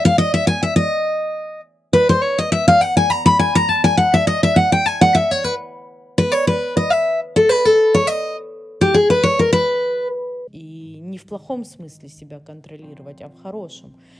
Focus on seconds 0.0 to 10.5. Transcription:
steel-string acoustic guitar
0.05 F5
0.18 D#5
0.34 E5
0.47 G#5
0.63 E5
0.76 D#5
1.93 B4
2.09 C5
2.22 C#5
2.38 D#5
2.52 E5
2.68 F5
2.81 F#5
2.97 G#5
3.10 A#5
3.26 B5
3.39 G#5
3.55 A#5
3.69 A5
3.84 G#5
3.97 F#5
4.14 E5
4.27 D#5
4.43 E5
4.56 F#5
4.72 G5
4.86 G#5
5.01 F#5
5.15 E5
5.31 C#5
5.44 B4
6.18 B4
6.32 C#5
6.47 B4
6.77 D#5
6.90 E5
7.36 A4
7.49 B4
7.65 A4
7.94 C#5
8.07 D#5
8.81 G4
8.94 G#4
9.10 B4
9.23 C#5
9.39 A#4
9.53 B4

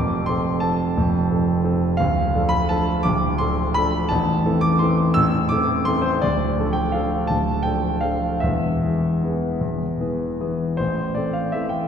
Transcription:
grand piano
Already playing: F1 F2 D6
0.26 F3 C4 A4 C6
0.60 F3 C4 A4 A5
0.97 F1 F2
1.31 F3 C4 A4
1.64 F3 C4 A4
1.97 D1 D2 F5
2.35 F3 D4 A4
2.49 B5
2.69 F3 D4 A4 A5
3.03 D1 D2 D6
3.38 F3 D4 A4 C6
3.74 F3 D4 A4 B5
4.09 A0 A1 A5
4.45 E3 C4 A4
4.61 D6
4.79 E3 C4 A4 C6
5.14 A0 A1 E6
5.49 E3 C4 A4 D6
5.85 E3 C4 A4 C6
6.02 C5
6.22 D1 D2 D5
6.59 F3 D4 A4
6.73 G5
6.92 F3 D4 A4 F5
7.27 D1 D2 A5
7.63 F3 D4 A4 G5
8.01 F3 D4 A4 F5
8.40 E1 E2 E5
8.82 E3 B3 G#4
9.23 E3 B3 G#4
9.61 E1 E2
10.00 E3 B3 G#4
10.40 E3 B3 G#4
10.77 A1 C5
11.15 C4 A4 D5
11.33 F5
11.52 E3 C4 A4 E5
11.69 G5

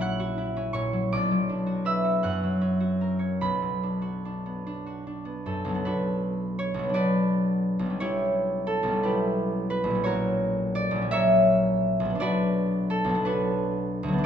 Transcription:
harp
Already playing: A#1 F#3 C#4 F#4 A#5 A#6
0.00 E4 F#5 F#6
0.20 F#4
0.38 E4
0.57 C#4
0.73 A#2 C#5 C#6
0.93 F#3
1.12 B1 D5 D6
1.31 F#3
1.49 D4
1.66 F#4
1.85 B4 E5 E6
2.04 F#4
2.23 F#2 F#5 F#6
2.44 F#3
2.61 C#4
2.80 F#4
3.01 A#4
3.19 C#5
3.41 B1 B4 B5
3.62 F#3
3.83 D4
4.02 F#4
4.25 D4
4.46 B3
4.67 D4
4.86 F#4
5.07 D4
5.25 B3
5.46 F#2 A4
5.65 B1 F#3
5.75 B3
5.85 D4 F#4 B4
6.59 C#5
6.74 B1
6.79 F#3
6.83 B3
6.89 D4
6.94 F#4 B4 D5
7.79 B1
7.86 G3 C#4
8.00 E4 G4 C#5
8.67 A4
8.83 B1
8.88 G3
8.93 C#4
9.03 E4 G4 B4
9.70 B4
9.84 A#1
9.90 F#3
9.95 C#4
10.04 F#4 A#4 C#5
10.75 D5
10.91 A#1
10.96 F#3
11.01 C#4
11.11 A#4 C#5 E5
12.00 B1
12.05 F#3
12.10 B3
12.15 D4
12.20 F#4 B4 D5
12.90 A4
13.04 B1
13.09 F#3
13.15 B3
13.25 D4 F#4 B4
14.03 D2
14.08 F#3
14.13 B3
14.18 D4

